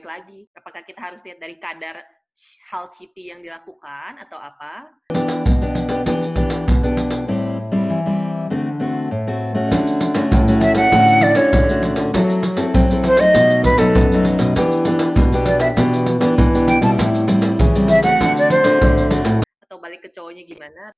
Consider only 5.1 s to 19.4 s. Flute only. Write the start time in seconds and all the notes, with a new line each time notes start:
10.62 E5
10.76 F#5
11.23 D5
11.37 C#5
13.06 C5
13.20 D#5
13.64 B4
13.79 A4
15.47 D5
15.61 E5
16.68 G5
16.83 A5
17.90 E5
18.03 F#5
18.38 D5
18.51 C5